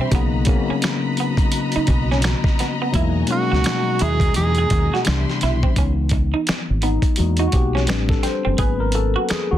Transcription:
Already playing: B2 C3 E3 G3 D4 G4 E5 B5 C6
0.01 C4
0.11 B1 C#3 F#3 A#3 B3 D#4 F#4 D#5 A#5, kick, closed hi-hat
0.15 B3
0.45 C#3 F#3 A#3 B3 C4, kick, closed hi-hat
0.49 muted clean electric guitar stroke
0.55 C#4
0.70 C#4, muted fingered electric bass stroke
0.82 finger snap, snare, closed hi-hat
1.17 B3, closed hi-hat
1.37 kick, closed hi-hat
1.52 closed hi-hat
1.72 D#4, closed hi-hat
1.76 muted fingered electric bass stroke
1.87 B1, muted clean electric guitar stroke, kick, closed hi-hat
2.11 C#4, snare
2.22 finger snap, muted clean electric guitar stroke, snare, closed hi-hat
2.44 kick, snare
2.59 B3, snare, closed hi-hat
2.82 B3
2.92 E2 B2 F#3 G#3 A#3 D#4 E4 F#4 G#5, kick, closed hi-hat
3.27 B2 F#3 G3 A#3 C#4, muted clean electric guitar stroke, closed hi-hat
3.32 G#3 F#4
3.52 C#2 F#4, snare
3.64 finger snap, snare, closed hi-hat
3.99 D#2 E4 G#4, closed hi-hat
4.20 kick, closed hi-hat
4.34 E2 G#4, closed hi-hat
4.55 G#4, closed hi-hat
4.70 D#2, muted clean electric guitar stroke, kick, closed hi-hat
4.94 F#4, snare
5.04 C2 C3 E3 G3 B3 D4 G4 E5 B5 C6, finger snap, muted clean electric guitar stroke, snare, closed hi-hat
5.30 snare
5.41 B1 E4, snare, closed hi-hat
5.63 C4, kick
5.76 C#2 E3 B3 C#4 D#4, kick, closed hi-hat
6.09 muted clean electric guitar stroke, kick, closed hi-hat
6.34 D#4
6.47 finger snap, muted fingered electric bass stroke, snare, closed hi-hat
6.70 G#1
6.82 B3 D#4, closed hi-hat
7.02 kick, closed hi-hat
7.16 E2 G#3 A#3 D#4 F#4, closed hi-hat
7.37 D#4 F#4, closed hi-hat
7.47 F#4
7.52 B1 G4, muted clean electric guitar stroke, kick, closed hi-hat
7.75 C#4, snare
7.87 A1 G3 C4 D4 B4, finger snap, muted clean electric guitar stroke, snare, closed hi-hat
8.09 A4, kick, snare
8.23 C4 C5, snare, closed hi-hat
8.45 F#1 C4
8.58 G#1 F#3 A#3 B3 C#4 G#4 B4, kick, closed hi-hat
8.80 A#4
8.92 A4, muted clean electric guitar stroke, closed hi-hat
9.16 F#4
9.29 G#4, finger snap, muted fingered electric bass stroke, snare, closed hi-hat
9.51 D#2 F#4

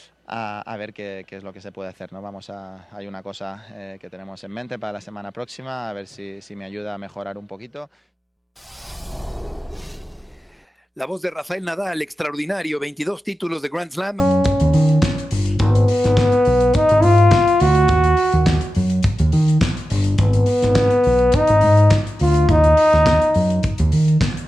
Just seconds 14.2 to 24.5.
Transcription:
Already playing: F#2 C#4
14.31 closed hi-hat
14.44 kick, closed hi-hat
14.60 D#2, closed hi-hat
14.73 D#3, open hi-hat
14.89 closed hi-hat
15.02 kick, snare, clap, closed hi-hat
15.18 closed hi-hat
15.31 G1, open hi-hat
15.46 closed hi-hat
15.59 G#1 B3, kick, closed hi-hat
15.75 closed hi-hat
15.88 open hi-hat
16.04 G#1, snare, closed hi-hat
16.17 kick, snare, clap, closed hi-hat
16.32 closed hi-hat
16.45 B1, open hi-hat
16.60 closed hi-hat
16.74 D#4, kick, closed hi-hat
16.89 G#1, closed hi-hat
17.02 G#2 F4, open hi-hat
17.18 closed hi-hat
17.31 kick, snare, clap, closed hi-hat
17.48 closed hi-hat
17.60 D2 F#4, open hi-hat
17.75 closed hi-hat
17.88 D#2, kick, closed hi-hat
18.04 closed hi-hat
18.17 open hi-hat
18.32 D#2, closed hi-hat
18.46 kick, snare, clap, closed hi-hat
18.61 closed hi-hat
18.75 F#2, open hi-hat
18.90 closed hi-hat
19.03 kick, closed hi-hat
19.19 D#2, closed hi-hat
19.32 D#3, open hi-hat
19.48 closed hi-hat
19.61 kick, snare, clap, closed hi-hat
19.77 closed hi-hat
19.90 G1, open hi-hat
20.04 closed hi-hat
20.18 G#1 B3, kick, closed hi-hat
20.33 closed hi-hat
20.46 open hi-hat
20.62 G#1, snare, closed hi-hat
20.75 kick, snare, clap, closed hi-hat
20.90 closed hi-hat
21.04 B1, open hi-hat
21.19 closed hi-hat
21.32 D#4, kick, closed hi-hat
21.47 G#1, closed hi-hat
21.61 G#2, open hi-hat
21.77 closed hi-hat
21.90 kick, snare, clap, closed hi-hat
22.07 closed hi-hat
22.19 D2 F4, open hi-hat
22.34 closed hi-hat
22.49 D#2 D#4, kick, closed hi-hat
22.64 closed hi-hat
22.77 open hi-hat
22.93 D#2, snare, closed hi-hat
23.06 kick, snare, clap, closed hi-hat
23.22 closed hi-hat
23.34 F#2, open hi-hat
23.50 closed hi-hat
23.63 kick, closed hi-hat
23.78 D#2, closed hi-hat
23.92 D#3, open hi-hat
24.08 closed hi-hat
24.21 kick, snare, clap, closed hi-hat
24.37 closed hi-hat

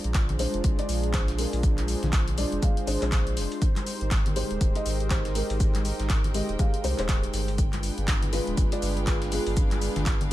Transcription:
Already playing: G#3 C4 D4 F4 G#4 C5 D5 A#5
0.04 A#1, closed hi-hat
0.14 kick, snare, clap, closed hi-hat, shaker
0.29 closed hi-hat, low conga
0.39 G#3 D4 C5, open hi-hat, high conga, shaker
0.54 F1, closed hi-hat
0.64 G#1, kick, closed hi-hat, shaker
0.78 G#3 D4 D5, closed hi-hat
0.89 A#1, open hi-hat, shaker
1.04 closed hi-hat
1.13 G#3 D4 C5, kick, snare, clap, closed hi-hat, shaker
1.28 snare, closed hi-hat
1.38 G#3 D4 A#4, open hi-hat, shaker
1.53 A#1, closed hi-hat
1.63 kick, closed hi-hat, shaker
1.78 clap, closed hi-hat, high conga
1.88 open hi-hat, shaker
2.03 A#1, snare, closed hi-hat, low conga
2.13 kick, snare, clap, closed hi-hat, shaker
2.28 closed hi-hat, low conga
2.37 G#3 D4 D5, open hi-hat, high conga, shaker
2.52 F1, closed hi-hat
2.62 G#3 D4 F5, kick, closed hi-hat, shaker
2.77 closed hi-hat
2.87 G#1 G#3 D4 C5, open hi-hat, shaker
3.01 A#1 G#3 D4 C5, clap, closed hi-hat
3.12 kick, snare, clap, closed hi-hat, shaker
3.27 closed hi-hat
3.37 F1, snare, open hi-hat, shaker
3.52 closed hi-hat
3.62 D#4 G4 A#4, kick, closed hi-hat, shaker
3.76 clap, closed hi-hat, high conga
3.86 open hi-hat, shaker
4.01 G#1, closed hi-hat
4.11 kick, snare, clap, closed hi-hat, shaker
4.26 closed hi-hat, low conga
4.36 G#3 G4 C5, open hi-hat, high conga, shaker
4.51 D#1 G5, closed hi-hat
4.61 D#1, kick, closed hi-hat, shaker
4.75 G#3 G4 D#5, closed hi-hat
4.86 G#1, open hi-hat, shaker
5.00 closed hi-hat
5.10 G#3 G4 C5, kick, snare, clap, closed hi-hat, shaker
5.25 snare, closed hi-hat
5.34 G#3 G4 A#4, open hi-hat, shaker
5.50 G#1, closed hi-hat
5.60 kick, closed hi-hat, shaker
5.75 clap, closed hi-hat, high conga
5.85 open hi-hat, shaker
6.00 G#1, snare, closed hi-hat
6.10 kick, snare, clap, closed hi-hat, shaker
6.24 closed hi-hat, low conga
6.34 G#3 G4 D#5, open hi-hat, high conga, shaker
6.49 D#1, closed hi-hat
6.59 G#3 G4 F5, kick, closed hi-hat, shaker
6.74 closed hi-hat
6.84 C2 G#3 G4 C5, open hi-hat, shaker
6.98 D#1 G#3 G4 C5, clap, closed hi-hat
7.09 kick, snare, clap, closed hi-hat, shaker
7.23 closed hi-hat
7.33 G1, snare, open hi-hat, shaker
7.48 closed hi-hat
7.58 B3 D4 F4 G#4 B4, kick, closed hi-hat, shaker
7.73 clap, closed hi-hat, high conga
7.83 open hi-hat, shaker
7.98 G1, closed hi-hat
8.08 kick, snare, clap, closed hi-hat, shaker
8.23 F5, closed hi-hat, low conga
8.32 G#3 F4 B4, open hi-hat, high conga, shaker
8.47 D1, closed hi-hat
8.57 F1, kick, closed hi-hat, shaker
8.72 G#3 F4 D5, closed hi-hat
8.82 G1, open hi-hat, shaker
8.97 closed hi-hat
9.07 G#3 F4 B4, kick, snare, clap, closed hi-hat, shaker
9.22 snare, closed hi-hat
9.31 G#3 F4 G#4, open hi-hat, shaker
9.47 G1, closed hi-hat
9.57 kick, closed hi-hat, shaker
9.71 clap, closed hi-hat, high conga
9.82 open hi-hat, shaker
9.96 G1, snare, closed hi-hat, low conga
10.06 kick, snare, clap, closed hi-hat, shaker
10.21 closed hi-hat, low conga

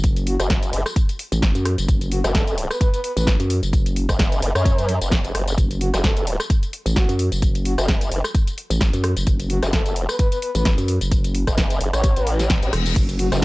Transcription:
Already playing: F#1
0.04 kick, closed hi-hat, tambourine
0.16 closed hi-hat, tambourine
0.27 F#4, open hi-hat
0.40 F#1 F#4, cross-stick, closed hi-hat, tambourine
0.50 kick, snare, closed hi-hat, tambourine
0.63 closed hi-hat, tambourine
0.73 F#1, open hi-hat
0.86 cross-stick, tambourine
0.96 kick, closed hi-hat, tambourine
1.09 closed hi-hat, tambourine
1.19 open hi-hat
1.32 A1, closed hi-hat, tambourine
1.42 kick, snare, closed hi-hat, tambourine
1.55 F#2, closed hi-hat, tambourine
1.65 cross-stick, open hi-hat
1.78 F#1, closed hi-hat, tambourine
1.88 F#1, kick, closed hi-hat, tambourine
2.01 closed hi-hat, tambourine
2.12 F#4, open hi-hat
2.24 F#1 F#4, cross-stick, snare, closed hi-hat, tambourine
2.35 A4, kick, snare, closed hi-hat, tambourine
2.47 A4, closed hi-hat, tambourine
2.58 open hi-hat
2.70 B4, cross-stick, tambourine
2.81 B4, kick, closed hi-hat, tambourine
2.94 B4, closed hi-hat, tambourine
3.04 B4, open hi-hat
3.17 A1 B4, closed hi-hat, tambourine
3.27 kick, snare, closed hi-hat, tambourine
3.40 F#2, closed hi-hat, tambourine
3.50 open hi-hat
3.63 F#1, closed hi-hat, tambourine
3.73 kick, closed hi-hat, tambourine
3.86 closed hi-hat, tambourine
3.96 open hi-hat
4.09 F#1, kick, cross-stick, closed hi-hat, tambourine
4.19 kick, snare, closed hi-hat, tambourine
4.32 closed hi-hat, tambourine
4.42 F#1, open hi-hat
4.55 F#2 C#5, cross-stick, tambourine
4.65 kick, closed hi-hat, tambourine
4.78 closed hi-hat, tambourine
4.89 open hi-hat
5.01 F#1, closed hi-hat, tambourine
5.12 kick, snare, closed hi-hat, tambourine
5.24 F#1, closed hi-hat, tambourine
5.35 F#1, cross-stick, open hi-hat
5.48 closed hi-hat, tambourine
5.58 F#1, kick, closed hi-hat, tambourine
5.71 closed hi-hat, tambourine
5.81 F#4, open hi-hat
5.93 F#1 F#4, cross-stick, snare, closed hi-hat, tambourine
6.04 A4, kick, snare, closed hi-hat, tambourine
6.16 A4, closed hi-hat, tambourine
6.27 open hi-hat
6.40 cross-stick, tambourine
6.50 kick, closed hi-hat, tambourine
6.63 closed hi-hat, tambourine
6.73 open hi-hat
6.86 A1, closed hi-hat, tambourine
6.96 F#4, kick, snare, closed hi-hat, tambourine
7.09 F#2, closed hi-hat, tambourine
7.19 open hi-hat
7.32 F#1, closed hi-hat, tambourine
7.42 kick, closed hi-hat, tambourine
7.55 closed hi-hat, tambourine
7.65 F#4, open hi-hat
7.78 F#1 F#4, cross-stick, closed hi-hat, tambourine
7.88 kick, snare, closed hi-hat, tambourine
8.01 closed hi-hat, tambourine
8.11 F#1, open hi-hat
8.24 cross-stick, tambourine
8.35 kick, closed hi-hat, tambourine
8.47 closed hi-hat, tambourine
8.58 open hi-hat
8.70 A1, closed hi-hat, tambourine
8.81 kick, snare, closed hi-hat, tambourine
8.93 F#2, closed hi-hat, tambourine
9.04 cross-stick, open hi-hat
9.16 F#1, closed hi-hat, tambourine
9.27 F#1, kick, closed hi-hat, tambourine
9.40 closed hi-hat, tambourine
9.50 F#4, open hi-hat
9.63 F#1 F#4, cross-stick, snare, closed hi-hat, tambourine
9.73 A4, kick, snare, closed hi-hat, tambourine
9.86 A4, closed hi-hat, tambourine
9.96 open hi-hat
10.09 B4, cross-stick, tambourine
10.19 B4, kick, closed hi-hat, tambourine
10.32 B4, closed hi-hat, tambourine
10.42 B4, open hi-hat
10.55 A1 B4, closed hi-hat, tambourine
10.65 kick, snare, closed hi-hat, tambourine
10.78 F#2, closed hi-hat, tambourine
10.88 open hi-hat
11.01 F#1, closed hi-hat, tambourine
11.12 kick, closed hi-hat, tambourine
11.24 closed hi-hat, tambourine
11.35 open hi-hat
11.47 F#1, kick, cross-stick, closed hi-hat, tambourine
11.58 kick, snare, closed hi-hat, tambourine
11.70 closed hi-hat, tambourine
11.81 F#1, open hi-hat
11.93 A1 C#5, cross-stick, closed hi-hat, tambourine
12.04 kick, closed hi-hat, tambourine, reverse cymbal
12.16 A1, closed hi-hat, tambourine
12.27 open hi-hat
12.39 snare, closed hi-hat, tambourine
12.50 kick, snare, closed hi-hat, tambourine
12.63 A1, closed hi-hat, tambourine
12.73 E1, cross-stick, open hi-hat
12.86 closed hi-hat, tambourine
12.96 F#1 C#3 F#3 C#4, kick, closed hi-hat, tambourine, crash
13.09 closed hi-hat, tambourine
13.19 F#4, open hi-hat
13.32 F#1 F#4, cross-stick, snare, closed hi-hat, tambourine

